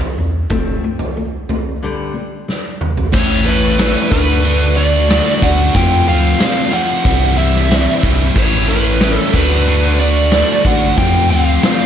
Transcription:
Already playing: steel-string acoustic guitar A2 E3
0.01 floor tom
0.18 sub bass E2, steel-string acoustic guitar A2 E3
0.50 sub bass F1, steel-string acoustic guitar F3 A3 C4, kick, floor tom
0.84 steel-string acoustic guitar F3 A3
0.99 floor tom
1.17 steel-string acoustic guitar F3 A3
1.49 steel-string acoustic guitar F3 A3, floor tom
1.82 steel-string acoustic guitar G2 D3 G3
2.15 steel-string acoustic guitar G2 D3
2.48 steel-string acoustic guitar G2 D3, snare
2.81 steel-string acoustic guitar G2 D3, mid tom
2.97 floor tom
3.12 sub bass A1, distorted electric guitar A2 E3 A3 C#4 E4 A4, lead electric guitar C#5, kick, crash
3.46 distorted electric guitar A2 E3 A3 C#4 E4 A4, lead electric guitar B4, closed hi-hat
3.79 distorted electric guitar A2 E3 A3 C#4 E4 A4, snare, closed hi-hat
4.11 sub bass D2, distorted electric guitar D3 A3 D4 F#4, lead electric guitar B4, kick, closed hi-hat
4.44 distorted electric guitar D3 A3 D4 F#4, closed hi-hat
4.61 closed hi-hat
4.76 distorted electric guitar D3 A3 D4 F#4, lead electric guitar D5, closed hi-hat
4.94 closed hi-hat
5.09 distorted electric guitar D3 A3 D4 F#4, snare, closed hi-hat
5.28 snare
5.41 sub bass D2, distorted electric guitar D3 A3 D4 F#4, lead electric guitar F#5, kick, closed hi-hat
5.74 sub bass F2, distorted electric guitar F3 A3 C4 F4, lead electric guitar G5, kick, closed hi-hat
6.07 sub bass D2, distorted electric guitar F3 A3 C4 F4, lead electric guitar F5, closed hi-hat
6.39 distorted electric guitar F3 A3 C4 F4, snare, closed hi-hat
6.71 distorted electric guitar F3 A3 C4 F4, lead electric guitar F#5, closed hi-hat
7.05 sub bass C2, distorted electric guitar C3 E3 G3 C4 E4, kick, closed hi-hat
7.38 distorted electric guitar C3 E3 G3 C4 E4, lead electric guitar E5, closed hi-hat
7.55 snare
7.69 distorted electric guitar C3 E3 G3 C4 E4, snare, closed hi-hat
8.03 sub bass C2, distorted electric guitar C3 E3 G3 C4 E4, kick, closed hi-hat
8.36 sub bass A1, distorted electric guitar A2 E3 A3 C#4 E4, lead electric guitar C#5, kick, crash
8.68 distorted electric guitar A2 E3 A3 C#4 E4, lead electric guitar B4, closed hi-hat
9.00 distorted electric guitar A2 E3 A3 C#4 E4, snare, closed hi-hat
9.15 lead electric guitar A4
9.33 sub bass D2, distorted electric guitar D3 A3 D4 F#4, lead electric guitar B4, kick, crash
9.51 snare
9.67 distorted electric guitar D3 A3 D4 F#4
9.83 closed hi-hat
9.99 distorted electric guitar D3 A3 D4 F#4, lead electric guitar D5, closed hi-hat
10.16 closed hi-hat
10.31 distorted electric guitar D3 A3 D4 F#4, snare, closed hi-hat
10.64 sub bass A1, distorted electric guitar D3 A3 D4 F#4, lead electric guitar F#5, kick, closed hi-hat
10.98 sub bass F2, distorted electric guitar F3 A3 C4 F4, lead electric guitar G5, kick, closed hi-hat
11.30 sub bass D2, distorted electric guitar F3 A3 C4 F4, lead electric guitar F5, closed hi-hat
11.63 distorted electric guitar F3 A3 C4 F4, snare, closed hi-hat

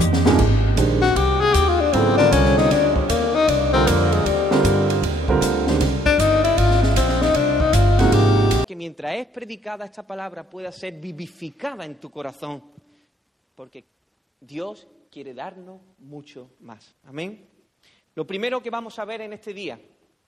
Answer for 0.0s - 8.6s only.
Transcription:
0.00 upright bass F2, hi-hat pedal, high tom
0.13 snare
0.25 grand piano G2 C3 F3 A#3 D#4 G#4, snare
0.38 upright bass G#1, kick, crash
0.77 upright bass A#1, grand piano D#3 G#3 D4 G4 C5, hi-hat pedal, ride
1.02 tenor saxophone F#4, snare
1.15 upright bass C2, tenor saxophone G4, ride
1.41 tenor saxophone G#4
1.54 upright bass D#2, tenor saxophone G4, hi-hat pedal, ride
1.69 tenor saxophone F4
1.81 tenor saxophone D4
1.93 upright bass G#1, grand piano C#3 F#3 B3 E4 A4, tenor saxophone C4, ride
2.18 grand piano D3 G3 C4 F4 A#4, tenor saxophone D4, snare
2.31 upright bass C2, tenor saxophone C#4, hi-hat pedal, ride
2.45 snare
2.58 tenor saxophone D#4, snare
2.70 upright bass D2, tenor saxophone D4, snare, ride
2.96 tenor saxophone G3, kick
3.09 upright bass D#2, tenor saxophone A#3, hi-hat pedal, ride
3.35 tenor saxophone D#4
3.48 upright bass C2, tenor saxophone D4, ride
3.73 grand piano D3 G3 C4 F4 A#4, tenor saxophone C4
3.87 upright bass F2, tenor saxophone A#3, hi-hat pedal, ride
4.12 tenor saxophone G#3, ride
4.25 upright bass D#2, tenor saxophone G3, ride
4.51 grand piano D3 G3 C4 F4 A#4, snare
4.64 upright bass G2, hi-hat pedal, ride
4.90 ride
5.02 upright bass D#2, ride
5.28 grand piano D3 G3 C4 F4 A#4, kick
5.41 upright bass D2, hi-hat pedal, ride
5.67 grand piano D#3 G#3 D4 G4 C5, snare
5.80 upright bass C2, snare, ride
6.05 tenor saxophone D4, muted upright bass stroke, kick
6.18 upright bass G1, tenor saxophone D#4, hi-hat pedal, ride
6.44 tenor saxophone E4, ride
6.58 upright bass G#1, tenor saxophone F4, ride
6.71 snare
6.83 tenor saxophone G#3, snare
6.96 upright bass A#1, tenor saxophone C4, hi-hat pedal, ride
7.09 snare
7.22 tenor saxophone D#4, snare
7.34 upright bass C2, tenor saxophone D4, ride
7.60 tenor saxophone D#4, kick
7.73 upright bass G1, tenor saxophone F4, hi-hat pedal, ride
7.99 grand piano C3 F3 G#3 A#3 D#4, tenor saxophone F#4, snare, ride
8.12 upright bass G#1, tenor saxophone G4, ride
8.51 upright bass A#1, hi-hat pedal, ride

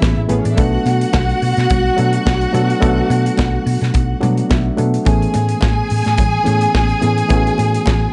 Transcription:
Already playing: reed electric piano E3 A3 B3 C#4 G#4, string section E4 E5
0.02 fingered electric bass A1, kick, snare, high conga
0.17 fingered electric bass A2
0.28 fingered electric bass A1, reed electric piano E3 A3 B3 C#4 G#4, string section B3 B4, closed hi-hat, high conga
0.38 string section C#4 C#5
0.45 fingered electric bass A2, string section D4 D5, closed hi-hat
0.52 reed electric piano F#3, string section E4 E5
0.57 fingered electric bass B1, reed electric piano A3 B3 D4 A4, string section F#4 F#5, kick, closed hi-hat, muted conga
0.85 fingered electric bass B2, closed hi-hat, muted conga
1.01 closed hi-hat
1.13 fingered electric bass B1, kick, snare, high conga
1.29 closed hi-hat
1.42 fingered electric bass B2, open hi-hat
1.57 fingered electric bass B2, snare, closed hi-hat
1.70 fingered electric bass B1, kick, closed hi-hat, muted conga, low conga
1.97 fingered electric bass B2, reed electric piano F#3 A3 B3 D4 A4, closed hi-hat
2.13 closed hi-hat
2.26 fingered electric bass B1, kick, snare, high conga
2.41 closed hi-hat
2.53 fingered electric bass B2, reed electric piano F#3 A3 B3 D4 A4, closed hi-hat, high conga
2.70 closed hi-hat
2.80 fingered electric bass B1, reed electric piano F#3 A3 B3 D4 A4, kick, closed hi-hat, muted conga
3.10 fingered electric bass B2, closed hi-hat, muted conga
3.26 closed hi-hat
3.38 fingered electric bass B1, kick, snare, high conga
3.66 fingered electric bass B2, open hi-hat
3.81 fingered electric bass B2, snare, closed hi-hat
3.94 fingered electric bass B1, kick, closed hi-hat, muted conga
4.21 fingered electric bass B2, reed electric piano F#3 A3 B3 D4 F#4 D5, closed hi-hat, low conga
4.38 closed hi-hat
4.50 fingered electric bass B1, reed electric piano E5, kick, snare, high conga
4.77 fingered electric bass B2, reed electric piano F#3 A3 B3 D4 A4 F#5, closed hi-hat, high conga
4.94 closed hi-hat
5.05 fingered electric bass A1, reed electric piano E3 A3 B3 C#4 G#4, string section G#4 G#5, kick, closed hi-hat, muted conga
5.22 closed hi-hat
5.34 fingered electric bass A2, closed hi-hat, muted conga
5.49 closed hi-hat
5.61 fingered electric bass A1, kick, snare, high conga
5.90 fingered electric bass A2, open hi-hat
6.05 fingered electric bass A2, snare, closed hi-hat
6.18 fingered electric bass A1, kick, closed hi-hat, muted conga, low conga
6.44 fingered electric bass A2, reed electric piano E3 A3 B3 C#4 G#4, closed hi-hat, muted conga
6.61 closed hi-hat
6.75 fingered electric bass A1, kick, snare, high conga
6.89 closed hi-hat
7.01 fingered electric bass A2, reed electric piano E3 A3 B3 C#4 G#4, closed hi-hat, high conga
7.18 closed hi-hat
7.28 fingered electric bass A1, reed electric piano E3 A3 B3 C#4 F#4, kick, closed hi-hat, muted conga
7.37 reed electric piano G#4
7.47 closed hi-hat
7.58 fingered electric bass A2, closed hi-hat, muted conga
7.74 closed hi-hat
7.86 fingered electric bass A1, kick, snare, high conga

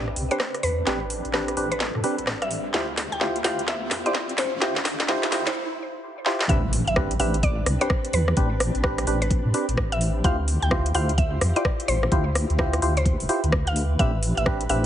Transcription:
Already playing: wobble bass A1, string machine C4 D4 G4 B4, synth pluck D5, riser
0.08 cross-stick
0.16 wobble bass C2, open hi-hat
0.31 synth stab C4 D4 G4 B4, synth pluck C5, closed hi-hat
0.40 cross-stick, snare
0.54 cross-stick, closed hi-hat
0.63 wobble bass E2, synth pluck B4, open hi-hat
0.87 wobble bass A1, synth stab C4 D4 G4 B4, string machine A4, snare, closed hi-hat
1.10 open hi-hat
1.25 wobble bass A1, closed hi-hat
1.34 synth stab C4 D4 G4 B4, cross-stick, snare
1.48 cross-stick, closed hi-hat
1.57 wobble bass A1, synth stab C4 D4 G4 B4, open hi-hat
1.72 synth pluck B4, closed hi-hat
1.80 snare, closed hi-hat
1.95 wobble bass A2, cross-stick
2.04 synth stab C4 D4 G4 B4, open hi-hat
2.18 wobble bass A1, closed hi-hat
2.27 cross-stick, snare
2.42 synth pluck E5, cross-stick, closed hi-hat
2.51 open hi-hat
2.74 wobble bass D2, string machine E4 F4 G4 C5, synth stab E4 F4 G4 C5, synth pluck F5, snare, closed hi-hat
2.98 snare, open hi-hat
3.12 wobble bass D2, synth pluck G5, closed hi-hat
3.21 synth stab E4 F4 G4 C5, snare
3.36 closed hi-hat
3.44 wobble bass D2, synth stab E4 F4 G4 C5, synth pluck F5, snare, open hi-hat
3.59 closed hi-hat
3.68 synth pluck E5, snare, closed hi-hat
3.91 wobble bass F2, snare, open hi-hat
4.06 synth stab E4 F4 G4 C5, synth pluck D5, closed hi-hat
4.15 snare
4.29 closed hi-hat
4.38 wobble bass A1, synth pluck C5, snare, open hi-hat
4.62 wobble bass D2, synth stab E4 F4 G4 C5, string machine A4, snare, closed hi-hat
4.76 snare
4.85 snare, open hi-hat
5.00 wobble bass D2, snare, closed hi-hat
5.09 synth stab E4 F4 G4 C5, snare
5.23 snare, closed hi-hat
5.32 wobble bass D2, synth stab E4 F4 G4 C5, snare, open hi-hat
5.47 synth pluck C5, snare, closed hi-hat
6.26 synth stab E4 F4 G4 C5, snare
6.41 snare
6.49 wobble bass A1, string machine C4 D4 G4 B4, synth stab C4 D4 G4 B4, synth pluck E5, kick, closed hi-hat, impact
6.73 open hi-hat
6.87 wobble bass A1, synth pluck E5, closed hi-hat
6.96 synth stab C4 D4 G4 B4, kick, cross-stick
7.11 closed hi-hat
7.20 wobble bass A1, synth stab C4 D4 G4 B4, synth pluck E5, open hi-hat
7.34 closed hi-hat
7.43 synth pluck D5, kick, closed hi-hat
7.66 wobble bass C2, cross-stick, open hi-hat
7.81 synth stab C4 D4 G4 B4, synth pluck C5, closed hi-hat
7.90 kick, cross-stick
8.05 closed hi-hat
8.13 wobble bass E2, synth pluck B4, open hi-hat
8.28 cross-stick
8.37 wobble bass A1, synth stab C4 D4 G4 B4, kick, closed hi-hat
8.60 cross-stick, open hi-hat
8.75 wobble bass A1, closed hi-hat
8.84 synth stab C4 D4 G4 B4, kick, cross-stick
8.98 cross-stick, closed hi-hat
9.07 wobble bass A1, synth stab C4 D4 G4 B4, open hi-hat
9.22 synth pluck B4, closed hi-hat
9.31 kick, closed hi-hat
9.45 wobble bass A2
9.54 synth stab C4 D4 G4 B4, open hi-hat
9.69 wobble bass A1, closed hi-hat
9.77 kick, cross-stick
9.92 synth pluck E5, closed hi-hat
10.01 open hi-hat
10.24 wobble bass D2, synth stab E4 F4 G4 C5, string machine E4 F4 C5, synth pluck F5, kick, closed hi-hat
10.48 open hi-hat
10.62 wobble bass D2, synth pluck G5, closed hi-hat
10.71 synth stab E4 F4 G4 C5, kick, cross-stick
10.86 closed hi-hat
10.95 wobble bass D2, synth stab E4 F4 G4 C5, synth pluck F5, open hi-hat
11.09 closed hi-hat
11.18 synth pluck E5, kick, closed hi-hat
11.41 wobble bass F2, cross-stick, open hi-hat
11.56 synth stab E4 F4 G4 C5, synth pluck D5, closed hi-hat
11.65 kick, cross-stick
11.80 closed hi-hat
11.88 wobble bass A1, synth pluck C5, open hi-hat
12.03 cross-stick
12.12 wobble bass D2, synth stab E4 F4 G4 C5, string machine B4, kick, closed hi-hat
12.35 cross-stick, open hi-hat
12.50 wobble bass D2, closed hi-hat
12.59 synth stab E4 F4 G4 C5, kick, cross-stick
12.73 cross-stick, closed hi-hat
12.82 wobble bass D2, synth stab E4 F4 G4 C5, open hi-hat
12.97 synth pluck C5, closed hi-hat
13.06 kick, closed hi-hat
13.20 wobble bass D1, open hi-hat
13.29 synth stab E4 F4 G4 C5, open hi-hat
13.44 wobble bass D2, closed hi-hat
13.52 kick, cross-stick
13.67 synth pluck F5, closed hi-hat
13.76 open hi-hat
13.99 wobble bass A1, string machine C4 D4 G4, synth stab C4 D4 G4 B4, synth pluck E5, kick, closed hi-hat
14.23 open hi-hat
14.37 wobble bass A1, synth pluck E5, closed hi-hat
14.46 synth stab C4 D4 G4 B4, kick, cross-stick
14.61 closed hi-hat
14.69 wobble bass A1, synth stab C4 D4 G4 B4, synth pluck E5, open hi-hat

